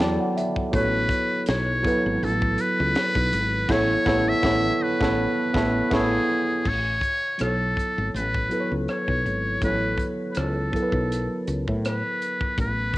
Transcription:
0.00 0.17 E2 medium
0.00 0.71 F#3 medium
0.00 0.73 B3 medium
0.00 0.74 D#4 medium
0.00 0.74 E4 medium
0.00 0.75 A4 medium
0.00 0.02 D5 medium
0.00 0.37 D5 loud
0.00 0.28 D5 medium
0.00 0.18 G5 medium
0.00 0.74 A5 medium
0.00 0.74 B5 medium
0.00 snare loud
0.00 closed hi-hat medium
0.20 0.35 F#5 medium
0.37 0.71 E5 medium
0.37 closed hi-hat medium
0.56 kick medium
0.71 1.07 A1 loud
0.71 0.99 F#3 medium
0.71 1.00 B3 medium
0.71 1.00 E4 medium
0.71 1.01 A4 medium
0.71 1.44 B4 loud
0.71 kick loud
0.71 closed hi-hat medium
0.76 1.01 C#5 medium
1.09 kick medium
1.09 closed hi-hat medium
1.46 1.81 B1 medium
1.46 2.25 C#5 medium
1.46 snare loud
1.46 closed hi-hat medium
1.82 2.36 F#3 medium
1.82 2.37 B3 medium
1.82 2.38 E4 medium
1.82 2.38 A4 medium
1.82 kick medium
1.87 2.39 B4 medium
1.87 closed hi-hat medium
2.06 2.20 G#1 loud
2.22 2.55 A1 loud
2.22 2.62 A4 medium
2.22 closed hi-hat medium
2.42 kick medium
2.58 3.73 B4 loud
2.58 closed hi-hat medium
2.80 2.94 C#2 medium
2.95 snare loud
2.95 closed hi-hat medium
3.15 3.31 B1 medium
3.15 kick loud
3.33 3.69 G#1 medium
3.33 closed hi-hat medium
3.69 3.95 A1 loud
3.69 3.95 B3 loud
3.69 3.95 E4 loud
3.69 3.96 A4 loud
3.69 4.30 C#5 loud
3.69 3.96 C#5 loud
3.69 kick loud
3.69 snare loud
3.69 crash medium
4.05 4.32 A1 loud
4.05 4.31 B3 loud
4.05 4.32 E4 loud
4.05 4.33 A4 loud
4.05 4.33 C#5 loud
4.05 kick loud
4.05 snare loud
4.29 4.84 E5 loud
4.42 4.69 A1 loud
4.42 4.68 B3 loud
4.42 4.69 E4 loud
4.42 4.70 A4 loud
4.42 4.70 C#5 loud
4.42 kick loud
4.42 snare loud
4.83 5.93 B4 medium
5.00 5.25 A1 loud
5.00 5.25 B3 loud
5.00 5.25 E4 loud
5.00 5.26 A4 loud
5.00 5.27 C#5 medium
5.00 kick loud
5.00 snare loud
5.54 5.81 A1 loud
5.54 5.80 B3 loud
5.54 5.80 E4 loud
5.54 5.81 A4 loud
5.54 5.82 C#5 medium
5.54 kick loud
5.54 snare loud
5.90 6.18 A1 loud
5.90 6.17 B3 loud
5.90 6.17 E4 loud
5.90 6.18 A4 medium
5.90 6.19 C#5 loud
5.90 kick loud
5.90 snare loud
5.90 crash medium
5.96 6.70 G#4 loud
6.66 7.00 A1 medium
6.66 7.41 C#5 loud
6.66 kick loud
6.66 crash medium
7.01 kick medium
7.01 closed hi-hat medium
7.38 7.74 B1 medium
7.38 8.43 F#3 medium
7.38 8.44 B3 medium
7.38 8.44 E4 medium
7.38 8.45 A4 soft
7.38 cross-stick loud
7.38 closed hi-hat medium
7.43 8.11 A4 medium
7.43 8.46 C#5 medium
7.77 kick medium
7.77 closed hi-hat medium
7.98 8.13 G#1 medium
8.14 8.48 A1 medium
8.14 8.74 B4 medium
8.14 closed hi-hat medium
8.34 kick medium
8.49 9.03 F#3 medium
8.49 9.04 B3 medium
8.49 9.04 E4 medium
8.49 9.05 A4 medium
8.49 closed hi-hat medium
8.54 8.59 B4 medium
8.60 9.09 C#5 medium
8.72 8.86 C#2 medium
8.88 9.59 C#5 medium
8.88 cross-stick medium
8.88 closed hi-hat medium
9.08 9.24 B1 medium
9.08 kick medium
9.26 9.59 G#1 medium
9.26 closed hi-hat medium
9.61 9.96 A1 medium
9.61 9.88 F#3 medium
9.61 9.89 B3 medium
9.61 9.89 E4 medium
9.61 9.90 A4 medium
9.61 10.08 B4 medium
9.61 kick medium
9.61 closed hi-hat medium
9.65 9.90 C#5 medium
9.98 kick medium
9.98 closed hi-hat medium
10.32 10.40 B4 soft
10.32 closed hi-hat medium
10.37 10.70 C#2 medium
10.37 11.48 A4 medium
10.37 cross-stick loud
10.71 11.25 F#3 medium
10.71 11.26 B3 medium
10.71 11.27 E4 medium
10.71 11.27 A4 medium
10.71 kick medium
10.76 10.81 A#4 medium
10.76 closed hi-hat medium
10.82 11.31 B4 medium
10.92 11.27 B1 medium
10.92 kick medium
11.12 closed hi-hat medium
11.47 11.66 C#2 medium
11.47 closed hi-hat medium
11.68 12.02 A2 medium
11.68 kick medium
11.85 12.56 B4 medium
11.85 cross-stick medium
11.85 closed hi-hat medium
12.22 closed hi-hat medium
12.41 kick medium
12.58 12.92 A1 loud
12.58 12.97 B4 medium
12.58 kick medium
12.58 closed hi-hat medium
12.94 kick medium

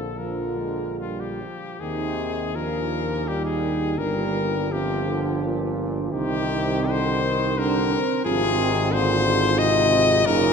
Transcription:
0.00 1.43 A#1 medium
0.00 0.17 D3 medium
0.00 0.16 F3 medium
0.00 0.17 F4 medium
0.00 0.19 A4 medium
0.18 1.44 D3 medium
0.18 0.59 F3 medium
0.18 1.44 F4 medium
0.18 0.99 A#4 medium
0.58 1.01 G#3 medium
1.00 1.43 G3 medium
1.00 1.22 F4 medium
1.20 1.82 G4 medium
1.41 1.79 F3 medium
1.80 4.00 D#2 medium
1.80 2.56 C3 medium
1.80 2.56 D#3 medium
1.80 2.51 D#4 medium
1.80 2.57 G#4 loud
2.54 3.98 A#2 medium
2.54 3.26 F3 medium
2.54 3.27 D4 medium
2.54 3.29 A#4 loud
3.26 3.96 G3 medium
3.26 3.98 D#4 medium
3.26 3.44 G4 loud
3.45 4.00 G#4 medium
3.98 6.13 G1 medium
3.98 4.70 A#2 medium
3.98 4.73 G3 medium
3.98 4.70 D4 medium
3.98 4.74 A#4 loud
4.71 5.08 C3 medium
4.71 6.15 F3 medium
4.71 6.10 D4 medium
4.71 5.44 G4 medium
5.07 5.45 D3 medium
5.43 6.14 A#2 medium
6.12 7.96 C2 medium
6.12 6.91 C3 medium
6.12 7.40 D#3 medium
6.12 6.49 D#4 medium
6.12 6.91 G4 loud
6.50 7.55 D#4 medium
6.89 7.25 D3 medium
6.89 7.60 C5 loud
7.24 7.59 D#3 medium
7.57 8.02 D3 medium
7.57 8.00 G3 medium
7.57 7.91 D4 medium
7.57 8.24 A#4 loud
7.92 8.25 C4 loud
8.24 10.28 G#1 loud
8.24 8.93 C3 medium
8.24 8.60 F3 medium
8.24 10.26 F4 medium
8.24 8.94 G#4 loud
8.59 8.92 D#3 loud
8.91 9.27 A#2 medium
8.91 9.60 D3 loud
8.91 9.60 C5 loud
9.25 10.25 G#2 medium
9.58 10.28 C3 medium
9.58 10.27 D#5 loud
10.25 10.52 F#1 loud
10.25 10.52 A#2 loud
10.25 10.52 C#3 loud
10.25 10.52 D#4 medium
10.25 10.52 A#4 loud

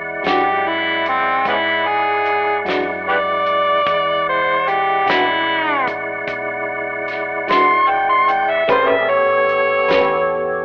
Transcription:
0.00 0.21 E2 medium
0.00 3.82 G#3 medium
0.00 3.82 E4 medium
0.00 3.82 D5 medium
0.00 3.82 F#5 medium
0.23 1.41 F#2 medium
0.23 0.49 E3 soft
0.23 0.49 G#3 medium
0.23 0.49 D4 soft
0.23 0.48 F#4 medium
0.23 snare medium
0.23 closed hi-hat medium
0.27 0.70 G4 medium
0.69 1.06 E4 medium
1.06 1.46 C4 medium
1.06 closed hi-hat medium
1.45 2.62 G#2 medium
1.45 1.56 B3 medium
1.45 1.56 C#4 medium
1.45 1.90 E4 medium
1.45 kick medium
1.45 closed hi-hat medium
1.88 2.65 G#4 medium
2.26 closed hi-hat soft
2.65 3.83 F#2 medium
2.65 2.91 E3 soft
2.65 2.90 G#3 soft
2.65 2.90 D4 medium
2.65 2.90 F#4 medium
2.65 snare medium
2.65 closed hi-hat medium
3.09 3.15 G4 medium
3.09 3.17 B4 medium
3.09 4.24 D5 medium
3.46 closed hi-hat soft
3.86 5.04 E2 medium
3.86 8.64 G#3 medium
3.86 8.64 E4 medium
3.86 8.64 D5 medium
3.86 8.64 F#5 medium
3.86 kick medium
3.86 closed hi-hat medium
4.29 4.70 C5 medium
4.68 5.07 G4 medium
4.68 closed hi-hat medium
5.06 6.24 A1 medium
5.06 5.32 E3 soft
5.06 5.32 G#3 medium
5.06 5.31 D4 medium
5.06 5.86 E4 loud
5.06 5.31 F#4 medium
5.06 snare medium
5.06 closed hi-hat medium
5.87 kick medium
5.87 closed hi-hat medium
6.27 7.44 B1 medium
6.27 kick medium
6.27 closed hi-hat medium
7.08 snare soft
7.08 closed hi-hat medium
7.48 8.64 G#1 medium
7.48 7.73 E3 soft
7.48 7.72 G#3 medium
7.48 7.72 D4 medium
7.48 7.72 F#4 medium
7.48 7.91 C6 medium
7.48 snare medium
7.48 closed hi-hat medium
7.90 8.08 G5 medium
8.09 8.32 C6 medium
8.29 8.52 G5 medium
8.29 closed hi-hat medium
8.50 8.68 E5 medium
8.68 9.85 A1 medium
8.68 8.92 A3 medium
8.68 9.08 C4 medium
8.68 8.93 C#4 medium
8.68 8.93 G4 medium
8.68 9.09 G#4 medium
8.68 9.08 A#4 medium
8.68 8.93 B4 medium
8.68 8.92 C5 medium
8.68 9.09 D5 medium
8.68 kick medium
8.68 closed hi-hat medium
8.90 9.11 E5 medium
9.09 10.65 B3 medium
9.09 10.65 G4 medium
9.09 10.65 A4 medium
9.09 10.65 C#5 medium
9.09 10.65 C#5 loud
9.49 closed hi-hat medium
9.88 10.65 E2 medium
9.88 10.13 A3 soft
9.88 10.13 C#4 medium
9.88 10.13 G4 medium
9.88 10.12 B4 medium
9.88 snare medium
9.88 closed hi-hat medium

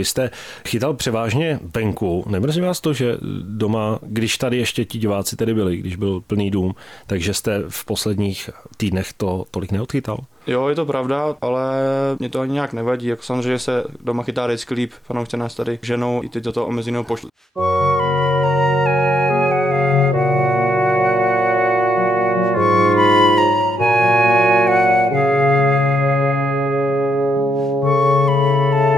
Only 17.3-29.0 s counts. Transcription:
17.57 20.17 F#2 soft
17.57 20.14 F#3 soft
17.57 19.31 A#4 soft
17.57 18.01 C#6 medium
17.79 19.48 C#3 soft
18.00 19.27 A#3 soft
18.00 18.45 B5 medium
18.23 18.65 F#4 soft
18.44 18.86 C#5 soft
18.44 18.88 A#5 soft
18.86 20.93 C#5 soft
18.86 19.53 G#5 soft
19.08 20.73 F#4 soft
19.29 19.69 A#3 soft
19.29 20.13 G#4 soft
19.49 19.90 C#3 soft
19.49 19.73 F#5 soft
19.70 20.53 A#3 soft
19.70 20.14 F5 soft
19.91 20.16 C#3 soft
20.12 22.59 A#2 soft
20.12 22.58 A#2 soft
20.12 22.56 F#4 soft
20.12 22.33 F#5 medium
20.33 21.95 F#3 soft
20.54 21.75 A#3 soft
20.74 21.13 F#4 soft
20.94 21.34 C#5 soft
21.15 21.54 F#4 soft
21.35 23.36 C#5 soft
21.55 22.59 F#4 soft
21.76 22.15 A#3 soft
21.96 22.34 F#3 soft
22.16 22.59 A#3 soft
22.36 22.59 F#3 soft
22.54 23.82 G#2 medium
22.54 23.52 G#2 soft
22.54 23.52 F4 medium
22.54 22.96 C#6 medium
22.76 23.83 G#3 soft
22.95 23.82 B3 soft
22.95 23.39 B5 medium
23.16 23.57 F4 soft
23.37 24.65 C#5 soft
23.37 23.79 A#5 medium
23.58 23.82 F4 soft
23.78 25.15 A#2 soft
23.78 25.08 A#2 soft
23.78 25.07 F#4 soft
23.78 24.69 G#5 medium
24.00 25.15 F#3 soft
24.21 25.14 A#3 soft
24.44 24.87 F#4 soft
24.66 25.98 C#5 soft
24.66 25.11 F#5 medium
24.88 25.15 F#4 soft
25.11 28.97 C#3 soft
25.11 27.80 C#3 soft
25.11 27.45 G#4 soft
25.11 26.42 F5 soft
25.33 27.11 C#4 soft
25.55 26.87 G#3 soft
25.77 26.20 G#4 soft
25.99 26.42 C#5 soft
26.21 26.64 G#4 soft
26.43 28.97 C#5 soft
26.65 27.85 G#4 soft
26.88 27.34 G#3 soft
27.12 27.58 C#4 soft
27.36 27.86 G#3 soft
27.59 28.03 C#4 soft
27.82 28.97 C#3 soft
27.82 28.97 A4 soft
27.82 28.30 C#6 soft
28.04 28.97 C#4 soft
28.26 28.97 A3 soft
28.26 28.74 B5 medium
28.49 28.92 E4 soft
28.71 28.97 E5 soft
28.71 28.97 A5 soft
28.93 28.97 E4 soft

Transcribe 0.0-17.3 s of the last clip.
jste chytal převážně venku, nemrzí vás to, že doma když tady ještě ti diváci tedy byli, když byl plný dům, takže jste v posledních týdnech to tolik neodchytal? Jo, je to pravda, ale mě to ani nějak nevadí. Jako samozřejmě se doma chytá vždycky líp, fanoušci nás tady ženou, i teď do toho omezeného počtu